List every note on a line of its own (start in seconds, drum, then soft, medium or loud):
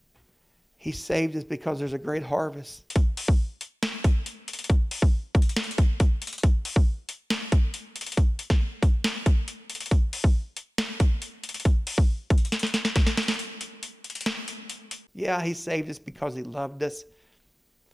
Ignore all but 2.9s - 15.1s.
2.90 closed hi-hat medium
2.96 kick loud
2.96 closed hi-hat medium
3.17 open hi-hat medium
3.28 kick loud
3.61 closed hi-hat medium
3.83 snare loud
3.83 closed hi-hat medium
4.04 kick loud
4.04 closed hi-hat medium
4.26 closed hi-hat medium
4.48 closed hi-hat medium
4.53 closed hi-hat medium
4.59 closed hi-hat medium
4.64 closed hi-hat medium
4.70 kick loud
4.70 closed hi-hat medium
4.91 open hi-hat medium
5.02 kick loud
5.35 kick loud
5.35 closed hi-hat soft
5.42 closed hi-hat medium
5.49 closed hi-hat medium
5.56 snare loud
5.56 closed hi-hat medium
5.64 closed hi-hat medium
5.71 closed hi-hat medium
5.78 kick loud
5.78 closed hi-hat medium
6.00 kick loud
6.00 closed hi-hat medium
6.22 closed hi-hat medium
6.27 closed hi-hat medium
6.33 closed hi-hat medium
6.38 closed hi-hat soft
6.43 kick loud
6.43 closed hi-hat medium
6.65 open hi-hat medium
6.76 kick loud
7.09 closed hi-hat medium
7.30 snare loud
7.30 closed hi-hat medium
7.52 kick loud
7.52 closed hi-hat medium
7.74 closed hi-hat medium
7.96 closed hi-hat medium
8.01 closed hi-hat medium
8.07 closed hi-hat medium
8.12 closed hi-hat medium
8.17 kick loud
8.17 closed hi-hat medium
8.39 closed hi-hat medium
8.50 kick loud
8.50 snare medium
8.83 kick loud
8.83 closed hi-hat medium
9.04 snare loud
9.04 closed hi-hat medium
9.26 kick loud
9.26 closed hi-hat medium
9.48 closed hi-hat medium
9.70 closed hi-hat medium
9.75 closed hi-hat medium
9.80 closed hi-hat medium
9.86 closed hi-hat medium
9.91 kick loud
9.91 closed hi-hat medium
10.13 open hi-hat medium
10.24 kick loud
10.57 closed hi-hat medium
10.78 snare loud
10.78 closed hi-hat medium
11.00 kick loud
11.00 closed hi-hat medium
11.22 closed hi-hat medium
11.44 closed hi-hat medium
11.49 closed hi-hat medium
11.54 closed hi-hat medium
11.60 closed hi-hat medium
11.65 kick loud
11.65 closed hi-hat medium
11.87 open hi-hat medium
11.98 kick loud
12.30 kick loud
12.30 closed hi-hat soft
12.38 closed hi-hat medium
12.45 closed hi-hat medium
12.52 snare medium
12.52 closed hi-hat medium
12.59 snare medium
12.59 closed hi-hat medium
12.67 closed hi-hat medium
12.74 snare medium
12.74 closed hi-hat medium
12.85 snare medium
12.96 kick loud
12.96 snare loud
12.96 closed hi-hat medium
13.07 snare medium
13.17 snare loud
13.17 closed hi-hat medium
13.23 closed hi-hat medium
13.28 snare loud
13.28 closed hi-hat medium
13.34 closed hi-hat soft
13.39 closed hi-hat medium
13.61 closed hi-hat medium
13.83 closed hi-hat medium
14.04 closed hi-hat soft
14.10 closed hi-hat medium
14.15 closed hi-hat medium
14.21 closed hi-hat medium
14.26 snare loud
14.26 closed hi-hat medium
14.48 closed hi-hat medium
14.70 closed hi-hat medium
14.91 closed hi-hat medium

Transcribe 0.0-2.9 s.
He saved us because there's a great harvest.